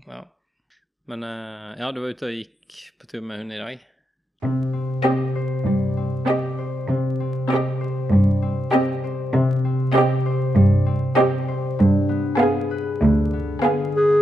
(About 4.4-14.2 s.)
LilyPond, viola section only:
\new Staff \with { instrumentName = "Viola section" } { \time 4/4 \key c \minor \tempo 4 = 98 r4 c'4 r4 c'4 | r4 c'4 r4 c'4 | r4 c'4 r4 c'4 | r4 b4 r4 b4 | }